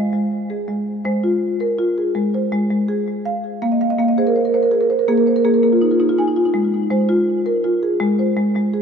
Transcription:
0.00 0.12 G#3 medium
0.00 0.31 C5 medium
0.00 0.50 D#5 medium
0.13 0.50 G#3 medium
0.50 0.87 G#4 medium
0.68 1.04 G#3 medium
1.05 2.11 G#3 medium
1.05 1.60 C5 medium
1.24 1.60 F4 medium
1.60 2.15 A#4 medium
1.78 2.15 F4 medium
1.98 2.52 G#4 medium
2.15 2.51 G#3 medium
2.34 2.89 C5 medium
2.52 2.69 G#3 medium
2.70 3.07 G#3 medium
2.88 3.44 G#4 medium
3.25 3.61 F5 medium
3.62 3.96 A#3 medium
3.62 3.79 F5 medium
3.72 3.89 D#5 medium
3.81 3.97 F5 medium
3.90 4.07 D#5 medium
3.99 5.04 A#3 medium
3.99 4.16 F5 medium
4.08 4.25 D#5 medium
4.18 4.54 G#4 medium
4.18 4.34 C5 medium
4.27 4.44 A#4 medium
4.36 4.53 C5 medium
4.45 4.61 A#4 medium
4.54 4.71 C5 medium
4.63 4.79 A#4 medium
4.71 4.73 G#4 medium
4.81 4.98 A#4 medium
4.90 5.07 C5 medium
4.99 5.16 A#4 medium
5.08 5.42 A#3 loud
5.08 5.26 G#4 medium
5.17 5.35 A#4 medium
5.27 5.44 C5 medium
5.36 5.53 A#4 medium
5.44 5.62 A#3 medium
5.44 5.62 G#4 medium
5.54 5.71 A#4 medium
5.63 6.00 A#3 medium
5.63 5.80 G#4 medium
5.72 5.90 F4 medium
5.81 5.99 D#4 medium
5.91 6.08 F4 medium
6.00 6.17 D#4 medium
6.09 6.26 F4 medium
6.18 6.26 D#4 medium
6.18 6.55 G#5 medium
6.28 6.44 D#4 medium
6.36 6.53 F4 medium
6.45 6.62 D#4 medium
6.54 6.89 G#3 medium
6.91 7.96 G#3 medium
6.91 7.46 C5 medium
7.09 7.46 F4 medium
7.46 8.00 A#4 medium
7.64 8.01 F4 medium
7.83 8.37 G#4 medium
8.00 8.34 G#3 loud
8.19 8.74 C5 medium
8.37 8.55 G#3 medium
8.56 8.81 G#3 medium
8.74 8.81 G#4 medium

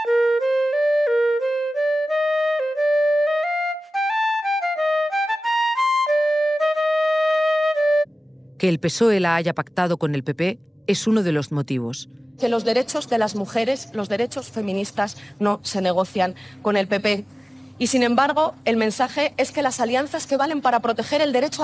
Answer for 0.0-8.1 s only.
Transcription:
0.06 0.38 A#4 medium
0.40 0.74 C5 medium
0.73 1.09 D5 medium
1.07 1.40 A#4 medium
1.41 1.73 C5 medium
1.75 2.08 D5 medium
2.09 2.61 D#5 medium
2.60 2.75 C5 medium
2.76 3.28 D5 medium
3.27 3.45 D#5 medium
3.44 3.71 F5 medium
3.94 4.11 G5 medium
4.10 4.42 A5 loud
4.44 4.59 G5 medium
4.62 4.76 F5 medium
4.77 5.09 D#5 loud
5.11 5.27 G5 medium
5.28 5.34 A5 medium
5.44 5.76 A#5 loud
5.76 6.07 C6 loud
6.08 6.57 D5 medium
6.60 6.75 D#5 medium
6.75 7.74 D#5 loud
7.75 8.05 D5 loud

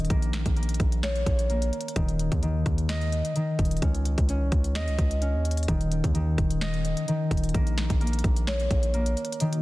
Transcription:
0.00 0.15 D#3 medium
0.00 0.67 C#4 medium
0.00 0.96 D#5 medium
0.05 closed hi-hat medium
0.10 0.44 A#1 loud
0.10 0.56 A#3 loud
0.10 kick loud
0.10 closed hi-hat medium
0.22 closed hi-hat medium
0.33 finger snap medium
0.33 snare medium
0.33 closed hi-hat medium
0.46 0.79 A#1 loud
0.46 kick medium
0.46 closed hi-hat medium
0.56 1.49 A#3 medium
0.56 closed hi-hat soft
0.63 closed hi-hat medium
0.69 closed hi-hat medium
0.74 closed hi-hat medium
0.80 1.25 A#1 loud
0.80 kick loud
0.80 closed hi-hat medium
0.92 closed hi-hat medium
1.03 2.94 C#5 medium
1.03 finger snap loud
1.03 snare loud
1.03 closed hi-hat medium
1.16 closed hi-hat soft
1.26 1.71 A#1 loud
1.26 kick medium
1.26 closed hi-hat medium
1.39 closed hi-hat medium
1.50 4.71 A#3 medium
1.50 closed hi-hat soft
1.62 closed hi-hat medium
1.73 closed hi-hat soft
1.81 closed hi-hat medium
1.88 closed hi-hat medium
1.96 2.30 D#1 loud
1.96 2.41 D#3 medium
1.96 kick loud
1.96 closed hi-hat medium
2.08 closed hi-hat medium
2.19 closed hi-hat medium
2.32 2.65 D#2 loud
2.32 kick medium
2.32 closed hi-hat medium
2.43 3.35 D#3 medium
2.43 closed hi-hat medium
2.66 3.22 D#2 loud
2.66 kick loud
2.66 closed hi-hat medium
2.78 closed hi-hat medium
2.89 4.67 D#5 loud
2.89 finger snap loud
2.89 snare loud
2.89 closed hi-hat medium
3.01 closed hi-hat soft
3.12 closed hi-hat medium
3.25 closed hi-hat medium
3.36 3.87 D#3 medium
3.36 closed hi-hat medium
3.59 3.81 D#1 loud
3.59 kick loud
3.59 closed hi-hat medium
3.65 closed hi-hat medium
3.71 closed hi-hat medium
3.77 closed hi-hat medium
3.82 4.16 C#2 loud
3.82 4.29 C#4 medium
3.82 kick loud
3.82 closed hi-hat medium
3.95 closed hi-hat medium
4.05 closed hi-hat medium
4.18 4.43 C#2 loud
4.18 kick medium
4.18 closed hi-hat medium
4.29 5.21 C#4 medium
4.29 closed hi-hat medium
4.41 4.52 C2 loud
4.52 4.77 C#2 loud
4.52 kick loud
4.52 closed hi-hat medium
4.64 closed hi-hat medium
4.75 4.89 D#2 loud
4.75 6.54 D#5 loud
4.75 finger snap loud
4.75 snare loud
4.75 closed hi-hat medium
4.88 4.98 C#2 loud
4.88 closed hi-hat soft
4.99 5.36 C#2 loud
4.99 kick medium
4.99 closed hi-hat medium
5.11 closed hi-hat medium
5.22 8.11 C#4 medium
5.22 closed hi-hat medium
5.34 5.67 D#2 loud
5.45 closed hi-hat medium
5.51 closed hi-hat medium
5.57 closed hi-hat medium
5.63 closed hi-hat medium
5.68 6.02 D#1 loud
5.68 6.13 D#3 medium
5.68 kick loud
5.68 closed hi-hat medium
5.81 closed hi-hat medium
5.92 closed hi-hat medium
6.04 6.37 D#2 loud
6.04 kick medium
6.04 closed hi-hat medium
6.14 7.07 D#3 medium
6.14 closed hi-hat medium
6.38 6.95 D#1 loud
6.38 kick loud
6.38 closed hi-hat medium
6.50 closed hi-hat medium
6.61 8.40 D#5 loud
6.61 finger snap loud
6.61 snare loud
6.61 closed hi-hat medium
6.74 closed hi-hat soft
6.85 closed hi-hat medium
6.97 closed hi-hat medium
7.08 7.59 D#3 medium
7.08 closed hi-hat medium
7.31 7.53 D#1 loud
7.31 kick medium
7.31 closed hi-hat medium
7.37 closed hi-hat medium
7.44 closed hi-hat medium
7.49 closed hi-hat medium
7.54 7.89 A#1 loud
7.54 8.00 A#3 medium
7.54 kick loud
7.54 closed hi-hat medium
7.67 closed hi-hat medium
7.78 finger snap medium
7.78 snare medium
7.78 closed hi-hat medium
7.90 8.23 A#1 loud
7.90 kick medium
7.90 closed hi-hat medium
8.01 8.93 A#3 medium
8.01 closed hi-hat soft
8.07 closed hi-hat medium
8.13 closed hi-hat medium
8.19 closed hi-hat medium
8.24 8.69 A#1 loud
8.24 kick loud
8.24 closed hi-hat medium
8.36 closed hi-hat medium
8.47 9.61 C#5 medium
8.47 finger snap loud
8.47 snare loud
8.47 closed hi-hat medium
8.60 closed hi-hat soft
8.71 9.15 A#1 loud
8.71 kick medium
8.71 closed hi-hat medium
8.83 closed hi-hat medium
8.94 9.61 A#3 medium
8.94 closed hi-hat soft
9.06 closed hi-hat medium
9.17 closed hi-hat soft
9.25 closed hi-hat medium
9.32 closed hi-hat medium
9.40 9.61 D#3 medium
9.40 9.61 A#3 medium
9.40 9.61 D#4 medium
9.40 9.61 F#4 medium
9.40 9.61 D#5 medium
9.40 closed hi-hat medium
9.53 closed hi-hat medium

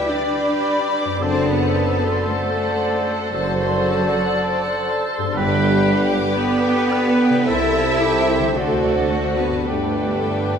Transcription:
0.00 0.39 G2 medium
0.00 0.48 D4 soft
0.00 0.11 E4 medium
0.00 1.17 G4 medium
0.00 1.24 G4 medium
0.00 1.17 B4 medium
0.00 1.18 B4 medium
0.00 1.17 D5 medium
0.00 0.11 E5 medium
0.00 0.11 G5 medium
0.10 1.24 G3 medium
0.10 1.22 D4 medium
0.10 1.21 D5 medium
0.10 0.39 D5 medium
0.10 1.24 D5 medium
0.10 1.19 B5 medium
0.39 0.67 G5 medium
0.68 0.95 B5 medium
0.96 1.22 D6 medium
1.05 4.95 F#2 medium
1.09 4.99 C4 soft
1.13 5.03 D4 soft
1.18 2.10 F#1 medium
1.18 1.48 C4 medium
1.18 5.08 A4 soft
1.18 3.32 A4 medium
1.18 1.48 C5 medium
1.18 5.31 C5 medium
1.18 7.29 D5 medium
1.18 2.27 A5 medium
1.22 2.28 D3 medium
1.22 5.36 A4 medium
1.22 2.28 C5 medium
1.22 5.32 C5 medium
1.22 1.48 D5 medium
1.22 1.77 A5 medium
1.48 2.28 B3 medium
1.48 2.27 B4 medium
1.48 1.76 F#5 medium
1.78 2.03 A5 medium
2.05 2.30 C6 medium
2.27 3.14 D3 medium
2.27 3.31 A3 medium
2.27 3.32 A4 medium
2.27 3.16 C5 medium
2.27 3.30 A5 medium
2.32 2.56 A5 medium
2.59 2.83 F#5 medium
2.85 3.08 D5 medium
3.11 3.34 F#5 medium
3.31 4.16 F#1 medium
3.31 5.04 D3 medium
3.31 4.84 F#3 medium
3.31 4.85 F#4 medium
3.31 5.05 C5 medium
3.31 5.12 A5 medium
3.31 3.57 A5 medium
3.35 5.32 A4 medium
3.61 3.84 C6 medium
3.86 4.09 A5 medium
4.11 4.35 F#5 medium
4.37 4.61 D5 medium
4.63 4.87 F#5 medium
4.89 5.12 A5 medium
5.14 7.43 G2 medium
5.14 5.37 C6 medium
5.22 7.46 B3 medium
5.26 7.48 D4 medium
5.32 6.18 G1 medium
5.32 6.31 D3 medium
5.32 6.31 G3 medium
5.32 7.50 G4 medium
5.32 7.43 G4 medium
5.32 7.43 B4 medium
5.32 6.31 B4 medium
5.32 6.34 G5 medium
5.36 6.32 G4 medium
5.36 7.29 B4 medium
5.36 6.08 B4 loud
5.36 5.60 D5 medium
5.36 5.85 B5 medium
5.61 5.85 G5 medium
5.86 6.10 B5 medium
6.09 6.35 D6 medium
6.34 7.48 D3 medium
6.34 7.48 B3 loud
6.34 6.94 G4 medium
6.34 7.47 B4 medium
6.34 7.49 B4 medium
6.34 7.45 G5 medium
6.34 6.62 B5 medium
6.62 6.90 G5 medium
6.90 7.47 B4 medium
6.90 7.19 D5 medium
7.19 7.47 G5 medium
7.29 8.51 C3 medium
7.34 8.42 C4 soft
7.38 8.56 E4 soft
7.43 8.58 C3 medium
7.43 9.69 A4 medium
7.43 8.56 A4 medium
7.43 9.62 C5 medium
7.43 7.75 E5 medium
7.43 8.56 E5 medium
7.47 8.38 C2 medium
7.47 8.56 E4 medium
7.47 9.66 A4 medium
7.47 8.03 A4 medium
7.47 7.73 C5 medium
7.47 8.55 C5 medium
7.47 8.57 A5 medium
7.77 8.03 E5 medium
8.01 8.59 G4 medium
8.01 8.29 A5 medium
8.29 8.56 C6 medium
8.38 9.62 D3 medium
8.43 9.64 C4 soft
8.47 9.56 D4 soft
8.52 9.47 D2 medium
8.52 9.69 F#4 soft
8.52 9.66 F#4 medium
8.52 9.38 A4 medium
8.56 9.48 D2 medium
8.56 9.65 D3 medium
8.56 9.37 A3 medium
8.56 9.66 F#4 medium
8.56 8.81 C5 medium
8.56 9.68 C5 medium
8.56 8.82 D5 medium
8.56 9.66 F#5 medium
8.83 9.11 D5 medium
9.11 9.39 F#5 medium
9.37 9.66 B3 medium
9.37 9.65 B4 medium
9.37 9.66 A5 soft
9.48 10.59 G2 soft
9.52 10.59 B3 soft
9.57 10.59 D4 soft
9.61 10.59 G4 soft
9.61 10.59 A4 medium
9.61 9.92 B4 soft
9.66 10.59 G1 medium
9.66 10.59 G2 medium
9.66 10.59 D3 medium
9.66 10.59 A3 medium
9.66 10.59 D4 medium
9.66 10.59 G4 medium
9.66 10.59 G4 soft
9.66 10.59 B4 medium
9.66 10.59 B4 soft
9.66 10.59 G5 medium
9.93 10.22 D5 soft
10.22 10.51 G5 soft
10.50 10.59 B5 soft

